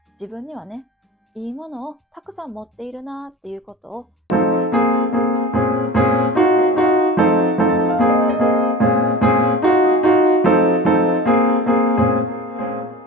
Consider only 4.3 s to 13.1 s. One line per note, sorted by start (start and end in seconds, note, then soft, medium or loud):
4.31 4.60 F3 medium
4.31 4.60 C4 medium
4.31 4.61 D#4 medium
4.31 4.61 A4 medium
4.72 5.01 A#3 medium
4.72 5.01 C4 medium
4.72 5.02 G#4 loud
5.13 5.42 A#3 medium
5.13 5.42 C4 medium
5.13 5.42 G#4 medium
5.53 5.82 A#2 medium
5.53 5.83 C4 medium
5.53 5.83 C#4 medium
5.53 5.83 G#4 medium
5.95 6.23 A#2 medium
5.95 6.24 C4 medium
5.95 6.24 C#4 medium
5.95 6.24 G#4 loud
6.35 6.64 D#4 medium
6.35 6.65 F4 medium
6.35 6.65 F#4 loud
6.76 7.05 D#4 medium
6.76 7.06 F4 medium
6.76 7.06 F#4 loud
7.17 7.46 F3 medium
7.17 7.46 C4 medium
7.17 7.47 D#4 medium
7.17 7.47 A4 loud
7.58 7.87 F3 medium
7.58 7.87 C4 medium
7.58 7.88 D#4 medium
7.58 7.88 A4 medium
7.69 7.88 A5 medium
7.90 8.08 F5 medium
7.99 8.28 A#3 medium
7.99 8.28 C4 medium
7.99 8.29 G#4 medium
8.10 8.28 D#5 medium
8.29 8.68 D#5 medium
8.39 8.68 A#3 medium
8.39 8.69 C4 medium
8.39 8.69 G#4 medium
8.80 9.09 A#2 medium
8.80 9.09 C4 medium
8.80 9.10 C#4 medium
8.80 9.10 G#4 medium
9.21 9.50 A#2 loud
9.21 9.50 C4 medium
9.21 9.51 C#4 medium
9.21 9.51 G#4 loud
9.62 9.91 D#4 medium
9.62 9.92 F4 medium
9.62 9.92 F#4 loud
10.03 10.32 D#4 medium
10.03 10.33 F4 medium
10.03 10.33 F#4 loud
10.44 10.73 F3 medium
10.44 10.73 C4 medium
10.44 10.73 D#4 medium
10.44 10.74 A4 loud
10.85 11.14 F3 medium
10.85 11.14 C4 medium
10.85 11.14 D#4 medium
10.85 11.14 A4 loud
11.25 11.54 A#3 medium
11.25 11.55 C4 medium
11.25 11.55 G#4 loud
11.66 11.95 A#3 medium
11.66 11.95 C4 medium
11.66 11.96 G#4 medium
11.97 12.16 A#2 medium
11.97 12.16 C4 medium
11.97 12.16 C#4 medium
11.97 12.16 G#4 medium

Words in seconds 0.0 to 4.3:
自分にはね、いいものをたくさん持っているなっていうことを